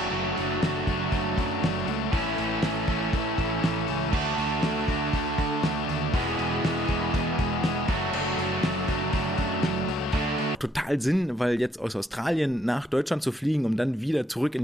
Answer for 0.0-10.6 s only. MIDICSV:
0, 0, Header, 1, 6, 480
1, 0, Start_track
1, 0, Tempo, 500835
1, 113, Time_signature, 4, 2, 24, 8
1, 10111, End_track
2, 0, Start_track
2, 0, Title_t, "Tonewheel organ"
2, 0, Program_c, 0, 16
2, 0, Note_on_c, 0, 57, 59
2, 0, Note_on_c, 0, 62, 64
2, 0, Note_on_c, 0, 66, 59
2, 0, Note_on_c, 0, 69, 59
2, 2012, Note_off_c, 0, 62, 0
2, 2014, Note_off_c, 0, 69, 0
2, 2015, Note_off_c, 0, 57, 0
2, 2020, Note_off_c, 0, 66, 0
2, 2056, Note_on_c, 0, 69, 67
2, 2064, Note_on_c, 0, 61, 66
2, 2065, Note_on_c, 0, 64, 65
2, 2071, Note_on_c, 0, 57, 76
2, 3941, Note_off_c, 0, 69, 0
2, 3945, Note_off_c, 0, 57, 0
2, 3953, Note_on_c, 0, 69, 73
2, 3954, Note_off_c, 0, 61, 0
2, 3955, Note_off_c, 0, 64, 0
2, 3955, Note_on_c, 0, 62, 74
2, 3957, Note_on_c, 0, 57, 68
2, 3957, Note_on_c, 0, 66, 69
2, 5858, Note_off_c, 0, 69, 0
2, 5859, Note_off_c, 0, 62, 0
2, 5860, Note_off_c, 0, 57, 0
2, 5860, Note_off_c, 0, 66, 0
2, 5869, Note_on_c, 0, 67, 65
2, 5871, Note_on_c, 0, 60, 69
2, 5872, Note_on_c, 0, 69, 62
2, 5874, Note_on_c, 0, 65, 65
2, 6027, Note_on_c, 0, 68, 73
2, 6030, Note_on_c, 0, 66, 68
2, 6035, Note_off_c, 0, 67, 0
2, 6035, Note_on_c, 0, 64, 65
2, 6036, Note_off_c, 0, 60, 0
2, 6036, Note_off_c, 0, 69, 0
2, 6037, Note_off_c, 0, 65, 0
2, 6040, Note_on_c, 0, 59, 62
2, 7534, Note_off_c, 0, 66, 0
2, 7538, Note_off_c, 0, 68, 0
2, 7539, Note_on_c, 0, 57, 62
2, 7541, Note_off_c, 0, 64, 0
2, 7544, Note_off_c, 0, 59, 0
2, 7544, Note_on_c, 0, 62, 57
2, 7544, Note_on_c, 0, 69, 57
2, 7546, Note_on_c, 0, 66, 64
2, 9684, Note_off_c, 0, 57, 0
2, 9686, Note_off_c, 0, 62, 0
2, 9686, Note_off_c, 0, 69, 0
2, 9687, Note_off_c, 0, 66, 0
2, 9713, Note_on_c, 0, 57, 66
2, 9715, Note_on_c, 0, 66, 66
2, 9717, Note_on_c, 0, 69, 62
2, 9728, Note_on_c, 0, 62, 74
2, 10111, Note_off_c, 0, 57, 0
2, 10111, Note_off_c, 0, 62, 0
2, 10111, Note_off_c, 0, 66, 0
2, 10111, Note_off_c, 0, 69, 0
2, 10111, End_track
3, 0, Start_track
3, 0, Title_t, "Overdriven electric guitar"
3, 0, Program_c, 1, 29
3, 0, Note_on_c, 1, 54, 106
3, 0, Note_on_c, 1, 57, 83
3, 0, Note_on_c, 1, 62, 103
3, 0, Note_on_c, 1, 66, 96
3, 1786, Note_off_c, 1, 54, 0
3, 1797, Note_off_c, 1, 62, 0
3, 1802, Note_off_c, 1, 66, 0
3, 2038, Note_off_c, 1, 57, 0
3, 2057, Note_on_c, 1, 64, 102
3, 3955, Note_off_c, 1, 64, 0
3, 5911, Note_on_c, 1, 64, 95
3, 7560, Note_off_c, 1, 64, 0
3, 10111, End_track
4, 0, Start_track
4, 0, Title_t, "Overdriven electric guitar"
4, 0, Program_c, 2, 29
4, 0, Note_on_c, 2, 66, 99
4, 87, Note_on_c, 2, 54, 81
4, 94, Note_on_c, 2, 57, 90
4, 99, Note_off_c, 2, 66, 0
4, 103, Note_on_c, 2, 62, 88
4, 110, Note_on_c, 2, 66, 102
4, 322, Note_off_c, 2, 66, 0
4, 334, Note_on_c, 2, 66, 71
4, 335, Note_off_c, 2, 62, 0
4, 346, Note_on_c, 2, 62, 60
4, 357, Note_off_c, 2, 57, 0
4, 361, Note_on_c, 2, 57, 60
4, 581, Note_off_c, 2, 54, 0
4, 818, Note_off_c, 2, 66, 0
4, 830, Note_on_c, 2, 66, 78
4, 832, Note_off_c, 2, 62, 0
4, 843, Note_on_c, 2, 62, 67
4, 854, Note_off_c, 2, 57, 0
4, 858, Note_on_c, 2, 57, 55
4, 1069, Note_on_c, 2, 54, 92
4, 1081, Note_off_c, 2, 62, 0
4, 1083, Note_off_c, 2, 57, 0
4, 1087, Note_on_c, 2, 57, 85
4, 1091, Note_off_c, 2, 66, 0
4, 1092, Note_on_c, 2, 62, 89
4, 1102, Note_on_c, 2, 66, 98
4, 1298, Note_off_c, 2, 66, 0
4, 1310, Note_on_c, 2, 66, 79
4, 1317, Note_off_c, 2, 62, 0
4, 1328, Note_on_c, 2, 62, 82
4, 1343, Note_off_c, 2, 57, 0
4, 1347, Note_on_c, 2, 57, 54
4, 1538, Note_off_c, 2, 54, 0
4, 1549, Note_on_c, 2, 54, 80
4, 1555, Note_off_c, 2, 57, 0
4, 1558, Note_off_c, 2, 62, 0
4, 1559, Note_on_c, 2, 57, 85
4, 1562, Note_off_c, 2, 66, 0
4, 1569, Note_on_c, 2, 62, 90
4, 1573, Note_on_c, 2, 66, 91
4, 1774, Note_off_c, 2, 66, 0
4, 1785, Note_on_c, 2, 66, 78
4, 1792, Note_off_c, 2, 62, 0
4, 1804, Note_on_c, 2, 62, 64
4, 1814, Note_off_c, 2, 57, 0
4, 1818, Note_on_c, 2, 57, 57
4, 2017, Note_off_c, 2, 66, 0
4, 2019, Note_off_c, 2, 54, 0
4, 2026, Note_off_c, 2, 62, 0
4, 2035, Note_on_c, 2, 45, 99
4, 2041, Note_on_c, 2, 52, 97
4, 2042, Note_off_c, 2, 57, 0
4, 2045, Note_on_c, 2, 57, 97
4, 2052, Note_on_c, 2, 61, 103
4, 2059, Note_on_c, 2, 69, 81
4, 2278, Note_off_c, 2, 69, 0
4, 2282, Note_on_c, 2, 69, 60
4, 2284, Note_off_c, 2, 61, 0
4, 2296, Note_on_c, 2, 61, 68
4, 2304, Note_off_c, 2, 57, 0
4, 2308, Note_on_c, 2, 57, 58
4, 2517, Note_off_c, 2, 45, 0
4, 2520, Note_off_c, 2, 52, 0
4, 2761, Note_off_c, 2, 69, 0
4, 2765, Note_on_c, 2, 69, 69
4, 2769, Note_off_c, 2, 61, 0
4, 2781, Note_on_c, 2, 61, 73
4, 2788, Note_off_c, 2, 57, 0
4, 2791, Note_on_c, 2, 57, 59
4, 3000, Note_off_c, 2, 57, 0
4, 3002, Note_on_c, 2, 45, 83
4, 3012, Note_off_c, 2, 61, 0
4, 3012, Note_on_c, 2, 57, 80
4, 3013, Note_on_c, 2, 52, 92
4, 3017, Note_off_c, 2, 69, 0
4, 3024, Note_on_c, 2, 61, 87
4, 3028, Note_on_c, 2, 69, 87
4, 3221, Note_off_c, 2, 69, 0
4, 3233, Note_on_c, 2, 69, 85
4, 3235, Note_off_c, 2, 61, 0
4, 3244, Note_off_c, 2, 57, 0
4, 3246, Note_on_c, 2, 61, 70
4, 3256, Note_on_c, 2, 57, 59
4, 3457, Note_off_c, 2, 52, 0
4, 3466, Note_off_c, 2, 57, 0
4, 3469, Note_on_c, 2, 52, 76
4, 3477, Note_on_c, 2, 57, 75
4, 3480, Note_off_c, 2, 61, 0
4, 3481, Note_off_c, 2, 45, 0
4, 3486, Note_off_c, 2, 69, 0
4, 3491, Note_on_c, 2, 61, 84
4, 3497, Note_on_c, 2, 69, 89
4, 3692, Note_off_c, 2, 69, 0
4, 3704, Note_on_c, 2, 69, 67
4, 3707, Note_off_c, 2, 61, 0
4, 3718, Note_on_c, 2, 61, 71
4, 3719, Note_off_c, 2, 57, 0
4, 3731, Note_on_c, 2, 57, 64
4, 3933, Note_off_c, 2, 52, 0
4, 3937, Note_off_c, 2, 69, 0
4, 3937, Note_on_c, 2, 50, 83
4, 3942, Note_off_c, 2, 57, 0
4, 3944, Note_off_c, 2, 61, 0
4, 3954, Note_on_c, 2, 57, 84
4, 3964, Note_on_c, 2, 62, 81
4, 3968, Note_on_c, 2, 66, 95
4, 4177, Note_off_c, 2, 66, 0
4, 4181, Note_on_c, 2, 66, 72
4, 4189, Note_off_c, 2, 62, 0
4, 4199, Note_off_c, 2, 57, 0
4, 4201, Note_on_c, 2, 62, 64
4, 4211, Note_on_c, 2, 57, 55
4, 4428, Note_off_c, 2, 50, 0
4, 4675, Note_off_c, 2, 66, 0
4, 4679, Note_on_c, 2, 66, 74
4, 4692, Note_off_c, 2, 62, 0
4, 4697, Note_off_c, 2, 57, 0
4, 4704, Note_on_c, 2, 62, 62
4, 4709, Note_on_c, 2, 57, 62
4, 4913, Note_on_c, 2, 50, 82
4, 4915, Note_off_c, 2, 57, 0
4, 4919, Note_off_c, 2, 62, 0
4, 4926, Note_on_c, 2, 57, 92
4, 4930, Note_on_c, 2, 62, 85
4, 4938, Note_off_c, 2, 66, 0
4, 4942, Note_on_c, 2, 66, 79
4, 5152, Note_off_c, 2, 66, 0
4, 5156, Note_off_c, 2, 62, 0
4, 5156, Note_on_c, 2, 66, 75
4, 5168, Note_on_c, 2, 62, 68
4, 5172, Note_off_c, 2, 57, 0
4, 5183, Note_on_c, 2, 57, 68
4, 5388, Note_off_c, 2, 50, 0
4, 5396, Note_off_c, 2, 57, 0
4, 5400, Note_on_c, 2, 50, 89
4, 5405, Note_off_c, 2, 62, 0
4, 5407, Note_on_c, 2, 57, 81
4, 5417, Note_on_c, 2, 62, 83
4, 5418, Note_off_c, 2, 66, 0
4, 5422, Note_on_c, 2, 66, 78
4, 5632, Note_off_c, 2, 66, 0
4, 5636, Note_on_c, 2, 66, 66
4, 5638, Note_off_c, 2, 62, 0
4, 5650, Note_on_c, 2, 62, 73
4, 5655, Note_off_c, 2, 57, 0
4, 5667, Note_on_c, 2, 57, 58
4, 5866, Note_off_c, 2, 50, 0
4, 5871, Note_off_c, 2, 62, 0
4, 5876, Note_on_c, 2, 40, 89
4, 5879, Note_off_c, 2, 57, 0
4, 5886, Note_on_c, 2, 47, 95
4, 5888, Note_on_c, 2, 52, 81
4, 5892, Note_off_c, 2, 66, 0
4, 5894, Note_on_c, 2, 59, 93
4, 5895, Note_on_c, 2, 56, 98
4, 5896, Note_on_c, 2, 68, 92
4, 6105, Note_off_c, 2, 68, 0
4, 6114, Note_off_c, 2, 59, 0
4, 6117, Note_on_c, 2, 68, 75
4, 6122, Note_off_c, 2, 56, 0
4, 6126, Note_on_c, 2, 59, 76
4, 6133, Note_on_c, 2, 56, 62
4, 6137, Note_off_c, 2, 52, 0
4, 6148, Note_on_c, 2, 52, 60
4, 6358, Note_off_c, 2, 40, 0
4, 6363, Note_off_c, 2, 47, 0
4, 6571, Note_off_c, 2, 68, 0
4, 6582, Note_off_c, 2, 59, 0
4, 6583, Note_on_c, 2, 68, 72
4, 6593, Note_off_c, 2, 56, 0
4, 6593, Note_on_c, 2, 59, 70
4, 6604, Note_off_c, 2, 52, 0
4, 6604, Note_on_c, 2, 56, 69
4, 6616, Note_on_c, 2, 52, 72
4, 6841, Note_on_c, 2, 40, 80
4, 6847, Note_off_c, 2, 52, 0
4, 6852, Note_off_c, 2, 56, 0
4, 6853, Note_on_c, 2, 47, 83
4, 6857, Note_off_c, 2, 59, 0
4, 6859, Note_on_c, 2, 52, 79
4, 6863, Note_on_c, 2, 56, 84
4, 6865, Note_off_c, 2, 68, 0
4, 6869, Note_on_c, 2, 59, 83
4, 6876, Note_on_c, 2, 68, 110
4, 7064, Note_off_c, 2, 68, 0
4, 7074, Note_off_c, 2, 59, 0
4, 7075, Note_on_c, 2, 68, 77
4, 7083, Note_off_c, 2, 56, 0
4, 7085, Note_on_c, 2, 59, 73
4, 7093, Note_off_c, 2, 52, 0
4, 7095, Note_on_c, 2, 56, 65
4, 7104, Note_on_c, 2, 52, 66
4, 7299, Note_off_c, 2, 52, 0
4, 7309, Note_off_c, 2, 56, 0
4, 7311, Note_on_c, 2, 52, 83
4, 7319, Note_off_c, 2, 59, 0
4, 7320, Note_off_c, 2, 40, 0
4, 7320, Note_on_c, 2, 56, 86
4, 7325, Note_off_c, 2, 68, 0
4, 7326, Note_off_c, 2, 47, 0
4, 7331, Note_on_c, 2, 59, 81
4, 7336, Note_on_c, 2, 68, 103
4, 7541, Note_off_c, 2, 52, 0
4, 7545, Note_off_c, 2, 56, 0
4, 7551, Note_off_c, 2, 59, 0
4, 7553, Note_off_c, 2, 68, 0
4, 7557, Note_on_c, 2, 66, 86
4, 7571, Note_on_c, 2, 57, 81
4, 7572, Note_on_c, 2, 62, 86
4, 7590, Note_on_c, 2, 54, 65
4, 7792, Note_off_c, 2, 54, 0
4, 7795, Note_on_c, 2, 54, 91
4, 7801, Note_off_c, 2, 57, 0
4, 7805, Note_on_c, 2, 57, 88
4, 7815, Note_off_c, 2, 62, 0
4, 7819, Note_on_c, 2, 62, 96
4, 7823, Note_off_c, 2, 66, 0
4, 7827, Note_on_c, 2, 66, 95
4, 8022, Note_off_c, 2, 66, 0
4, 8026, Note_on_c, 2, 66, 73
4, 8040, Note_off_c, 2, 62, 0
4, 8044, Note_on_c, 2, 62, 71
4, 8055, Note_off_c, 2, 57, 0
4, 8058, Note_on_c, 2, 57, 59
4, 8511, Note_off_c, 2, 66, 0
4, 8515, Note_on_c, 2, 66, 82
4, 8524, Note_off_c, 2, 62, 0
4, 8527, Note_on_c, 2, 62, 71
4, 8539, Note_off_c, 2, 57, 0
4, 8543, Note_on_c, 2, 57, 63
4, 8738, Note_off_c, 2, 54, 0
4, 8742, Note_on_c, 2, 54, 79
4, 8747, Note_off_c, 2, 57, 0
4, 8750, Note_on_c, 2, 57, 90
4, 8759, Note_off_c, 2, 62, 0
4, 8763, Note_on_c, 2, 62, 81
4, 8768, Note_off_c, 2, 66, 0
4, 8772, Note_on_c, 2, 66, 96
4, 8976, Note_off_c, 2, 66, 0
4, 8980, Note_on_c, 2, 66, 73
4, 8994, Note_off_c, 2, 62, 0
4, 8998, Note_on_c, 2, 62, 71
4, 9004, Note_off_c, 2, 57, 0
4, 9008, Note_on_c, 2, 57, 61
4, 9227, Note_off_c, 2, 54, 0
4, 9231, Note_off_c, 2, 57, 0
4, 9231, Note_on_c, 2, 54, 85
4, 9243, Note_off_c, 2, 62, 0
4, 9243, Note_on_c, 2, 57, 70
4, 9254, Note_on_c, 2, 62, 93
4, 9256, Note_off_c, 2, 66, 0
4, 9267, Note_on_c, 2, 66, 86
4, 9463, Note_off_c, 2, 66, 0
4, 9474, Note_on_c, 2, 66, 76
4, 9479, Note_off_c, 2, 62, 0
4, 9491, Note_on_c, 2, 62, 63
4, 9492, Note_off_c, 2, 57, 0
4, 9503, Note_on_c, 2, 57, 53
4, 9698, Note_off_c, 2, 54, 0
4, 9700, Note_off_c, 2, 66, 0
4, 9708, Note_off_c, 2, 62, 0
4, 9715, Note_off_c, 2, 57, 0
4, 9718, Note_on_c, 2, 50, 76
4, 9730, Note_on_c, 2, 57, 84
4, 9733, Note_on_c, 2, 62, 107
4, 9747, Note_on_c, 2, 66, 101
4, 9936, Note_off_c, 2, 66, 0
4, 9947, Note_on_c, 2, 66, 69
4, 9950, Note_off_c, 2, 62, 0
4, 9961, Note_on_c, 2, 62, 66
4, 9964, Note_off_c, 2, 57, 0
4, 9976, Note_on_c, 2, 57, 58
4, 10111, Note_off_c, 2, 50, 0
4, 10111, Note_off_c, 2, 57, 0
4, 10111, Note_off_c, 2, 62, 0
4, 10111, Note_off_c, 2, 66, 0
4, 10111, End_track
5, 0, Start_track
5, 0, Title_t, "Picked electric bass"
5, 0, Program_c, 3, 34
5, 108, Note_on_c, 3, 30, 97
5, 302, Note_off_c, 3, 30, 0
5, 366, Note_on_c, 3, 30, 78
5, 553, Note_off_c, 3, 30, 0
5, 597, Note_on_c, 3, 30, 99
5, 789, Note_off_c, 3, 30, 0
5, 833, Note_on_c, 3, 30, 89
5, 1026, Note_off_c, 3, 30, 0
5, 1081, Note_on_c, 3, 30, 86
5, 1271, Note_off_c, 3, 30, 0
5, 1322, Note_on_c, 3, 42, 84
5, 1512, Note_off_c, 3, 42, 0
5, 1556, Note_on_c, 3, 30, 90
5, 1748, Note_off_c, 3, 30, 0
5, 1790, Note_on_c, 3, 37, 80
5, 1985, Note_off_c, 3, 37, 0
5, 2042, Note_on_c, 3, 33, 88
5, 2232, Note_off_c, 3, 33, 0
5, 2287, Note_on_c, 3, 33, 89
5, 2475, Note_off_c, 3, 33, 0
5, 2525, Note_on_c, 3, 33, 96
5, 2715, Note_off_c, 3, 33, 0
5, 2766, Note_on_c, 3, 33, 84
5, 2955, Note_off_c, 3, 33, 0
5, 3001, Note_on_c, 3, 33, 76
5, 3192, Note_off_c, 3, 33, 0
5, 3243, Note_on_c, 3, 33, 77
5, 3434, Note_off_c, 3, 33, 0
5, 3502, Note_on_c, 3, 33, 88
5, 3685, Note_off_c, 3, 33, 0
5, 3731, Note_on_c, 3, 37, 83
5, 3964, Note_off_c, 3, 37, 0
5, 3964, Note_on_c, 3, 38, 97
5, 4155, Note_off_c, 3, 38, 0
5, 4196, Note_on_c, 3, 38, 85
5, 4390, Note_off_c, 3, 38, 0
5, 4440, Note_on_c, 3, 38, 97
5, 4632, Note_off_c, 3, 38, 0
5, 4675, Note_on_c, 3, 38, 74
5, 4869, Note_off_c, 3, 38, 0
5, 4928, Note_on_c, 3, 38, 81
5, 5117, Note_off_c, 3, 38, 0
5, 5163, Note_on_c, 3, 50, 83
5, 5354, Note_off_c, 3, 50, 0
5, 5397, Note_on_c, 3, 38, 92
5, 5590, Note_off_c, 3, 38, 0
5, 5644, Note_on_c, 3, 39, 78
5, 5835, Note_off_c, 3, 39, 0
5, 5880, Note_on_c, 3, 28, 101
5, 6072, Note_off_c, 3, 28, 0
5, 6119, Note_on_c, 3, 28, 94
5, 6312, Note_off_c, 3, 28, 0
5, 6361, Note_on_c, 3, 28, 94
5, 6552, Note_off_c, 3, 28, 0
5, 6608, Note_on_c, 3, 28, 86
5, 6797, Note_off_c, 3, 28, 0
5, 6844, Note_on_c, 3, 28, 81
5, 7034, Note_off_c, 3, 28, 0
5, 7087, Note_on_c, 3, 28, 89
5, 7276, Note_off_c, 3, 28, 0
5, 7313, Note_on_c, 3, 28, 84
5, 7507, Note_off_c, 3, 28, 0
5, 7560, Note_on_c, 3, 30, 88
5, 7752, Note_off_c, 3, 30, 0
5, 7791, Note_on_c, 3, 30, 91
5, 7986, Note_off_c, 3, 30, 0
5, 8031, Note_on_c, 3, 30, 83
5, 8226, Note_off_c, 3, 30, 0
5, 8275, Note_on_c, 3, 30, 92
5, 8468, Note_off_c, 3, 30, 0
5, 8517, Note_on_c, 3, 30, 95
5, 8709, Note_off_c, 3, 30, 0
5, 8756, Note_on_c, 3, 30, 97
5, 8949, Note_off_c, 3, 30, 0
5, 9000, Note_on_c, 3, 42, 88
5, 9191, Note_off_c, 3, 42, 0
5, 9221, Note_on_c, 3, 30, 87
5, 9419, Note_off_c, 3, 30, 0
5, 9472, Note_on_c, 3, 37, 90
5, 9666, Note_off_c, 3, 37, 0
5, 9712, Note_on_c, 3, 38, 102
5, 9905, Note_off_c, 3, 38, 0
5, 9952, Note_on_c, 3, 38, 83
5, 10111, Note_off_c, 3, 38, 0
5, 10111, End_track
6, 0, Start_track
6, 0, Title_t, "Drums"
6, 360, Note_on_c, 9, 46, 55
6, 455, Note_off_c, 9, 46, 0
6, 600, Note_on_c, 9, 46, 85
6, 602, Note_on_c, 9, 38, 115
6, 696, Note_off_c, 9, 46, 0
6, 698, Note_off_c, 9, 38, 0
6, 836, Note_on_c, 9, 36, 83
6, 841, Note_on_c, 9, 46, 54
6, 932, Note_off_c, 9, 36, 0
6, 937, Note_off_c, 9, 46, 0
6, 1075, Note_on_c, 9, 46, 75
6, 1076, Note_on_c, 9, 36, 95
6, 1171, Note_off_c, 9, 46, 0
6, 1172, Note_off_c, 9, 36, 0
6, 1319, Note_on_c, 9, 36, 93
6, 1326, Note_on_c, 9, 46, 64
6, 1415, Note_off_c, 9, 36, 0
6, 1421, Note_off_c, 9, 46, 0
6, 1569, Note_on_c, 9, 46, 78
6, 1571, Note_on_c, 9, 38, 106
6, 1665, Note_off_c, 9, 46, 0
6, 1667, Note_off_c, 9, 38, 0
6, 1800, Note_on_c, 9, 46, 59
6, 1896, Note_off_c, 9, 46, 0
6, 2041, Note_on_c, 9, 36, 127
6, 2043, Note_on_c, 9, 46, 88
6, 2137, Note_off_c, 9, 36, 0
6, 2139, Note_off_c, 9, 46, 0
6, 2283, Note_on_c, 9, 46, 61
6, 2379, Note_off_c, 9, 46, 0
6, 2516, Note_on_c, 9, 46, 93
6, 2518, Note_on_c, 9, 38, 122
6, 2612, Note_off_c, 9, 46, 0
6, 2614, Note_off_c, 9, 38, 0
6, 2757, Note_on_c, 9, 46, 61
6, 2760, Note_on_c, 9, 36, 95
6, 2852, Note_off_c, 9, 46, 0
6, 2856, Note_off_c, 9, 36, 0
6, 3002, Note_on_c, 9, 36, 99
6, 3006, Note_on_c, 9, 46, 81
6, 3098, Note_off_c, 9, 36, 0
6, 3102, Note_off_c, 9, 46, 0
6, 3241, Note_on_c, 9, 36, 85
6, 3247, Note_on_c, 9, 46, 72
6, 3337, Note_off_c, 9, 36, 0
6, 3343, Note_off_c, 9, 46, 0
6, 3485, Note_on_c, 9, 46, 80
6, 3487, Note_on_c, 9, 38, 108
6, 3581, Note_off_c, 9, 46, 0
6, 3582, Note_off_c, 9, 38, 0
6, 3718, Note_on_c, 9, 46, 60
6, 3814, Note_off_c, 9, 46, 0
6, 3957, Note_on_c, 9, 36, 116
6, 3958, Note_on_c, 9, 49, 113
6, 4053, Note_off_c, 9, 36, 0
6, 4054, Note_off_c, 9, 49, 0
6, 4201, Note_on_c, 9, 46, 55
6, 4297, Note_off_c, 9, 46, 0
6, 4435, Note_on_c, 9, 46, 82
6, 4436, Note_on_c, 9, 38, 127
6, 4530, Note_off_c, 9, 46, 0
6, 4532, Note_off_c, 9, 38, 0
6, 4679, Note_on_c, 9, 36, 85
6, 4685, Note_on_c, 9, 46, 55
6, 4775, Note_off_c, 9, 36, 0
6, 4781, Note_off_c, 9, 46, 0
6, 4920, Note_on_c, 9, 36, 96
6, 4921, Note_on_c, 9, 46, 81
6, 5015, Note_off_c, 9, 36, 0
6, 5017, Note_off_c, 9, 46, 0
6, 5160, Note_on_c, 9, 36, 95
6, 5161, Note_on_c, 9, 46, 59
6, 5256, Note_off_c, 9, 36, 0
6, 5257, Note_off_c, 9, 46, 0
6, 5398, Note_on_c, 9, 46, 78
6, 5400, Note_on_c, 9, 38, 107
6, 5494, Note_off_c, 9, 46, 0
6, 5495, Note_off_c, 9, 38, 0
6, 5646, Note_on_c, 9, 46, 59
6, 5741, Note_off_c, 9, 46, 0
6, 5881, Note_on_c, 9, 36, 115
6, 5882, Note_on_c, 9, 46, 84
6, 5976, Note_off_c, 9, 36, 0
6, 5978, Note_off_c, 9, 46, 0
6, 6124, Note_on_c, 9, 46, 57
6, 6220, Note_off_c, 9, 46, 0
6, 6368, Note_on_c, 9, 46, 83
6, 6370, Note_on_c, 9, 38, 107
6, 6464, Note_off_c, 9, 46, 0
6, 6466, Note_off_c, 9, 38, 0
6, 6598, Note_on_c, 9, 46, 64
6, 6601, Note_on_c, 9, 36, 88
6, 6694, Note_off_c, 9, 46, 0
6, 6697, Note_off_c, 9, 36, 0
6, 6842, Note_on_c, 9, 36, 98
6, 6847, Note_on_c, 9, 46, 93
6, 6938, Note_off_c, 9, 36, 0
6, 6942, Note_off_c, 9, 46, 0
6, 7080, Note_on_c, 9, 46, 66
6, 7081, Note_on_c, 9, 36, 94
6, 7176, Note_off_c, 9, 46, 0
6, 7177, Note_off_c, 9, 36, 0
6, 7318, Note_on_c, 9, 46, 88
6, 7320, Note_on_c, 9, 38, 105
6, 7414, Note_off_c, 9, 46, 0
6, 7416, Note_off_c, 9, 38, 0
6, 7555, Note_on_c, 9, 46, 67
6, 7558, Note_on_c, 9, 36, 113
6, 7651, Note_off_c, 9, 46, 0
6, 7653, Note_off_c, 9, 36, 0
6, 7794, Note_on_c, 9, 57, 110
6, 7890, Note_off_c, 9, 57, 0
6, 8037, Note_on_c, 9, 46, 65
6, 8133, Note_off_c, 9, 46, 0
6, 8273, Note_on_c, 9, 46, 82
6, 8275, Note_on_c, 9, 38, 115
6, 8369, Note_off_c, 9, 46, 0
6, 8371, Note_off_c, 9, 38, 0
6, 8512, Note_on_c, 9, 46, 66
6, 8515, Note_on_c, 9, 36, 85
6, 8608, Note_off_c, 9, 46, 0
6, 8611, Note_off_c, 9, 36, 0
6, 8749, Note_on_c, 9, 46, 85
6, 8754, Note_on_c, 9, 36, 96
6, 8845, Note_off_c, 9, 46, 0
6, 8850, Note_off_c, 9, 36, 0
6, 8988, Note_on_c, 9, 46, 62
6, 8994, Note_on_c, 9, 36, 80
6, 9084, Note_off_c, 9, 46, 0
6, 9090, Note_off_c, 9, 36, 0
6, 9229, Note_on_c, 9, 46, 77
6, 9231, Note_on_c, 9, 38, 126
6, 9325, Note_off_c, 9, 46, 0
6, 9327, Note_off_c, 9, 38, 0
6, 9473, Note_on_c, 9, 46, 58
6, 9569, Note_off_c, 9, 46, 0
6, 9702, Note_on_c, 9, 46, 83
6, 9711, Note_on_c, 9, 36, 109
6, 9798, Note_off_c, 9, 46, 0
6, 9807, Note_off_c, 9, 36, 0
6, 9951, Note_on_c, 9, 46, 57
6, 10047, Note_off_c, 9, 46, 0
6, 10111, End_track
0, 0, End_of_file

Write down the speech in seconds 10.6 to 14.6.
total Sinn, weil jetzt aus Australien nach Deutschland zu fliegen, um dann wieder zurück in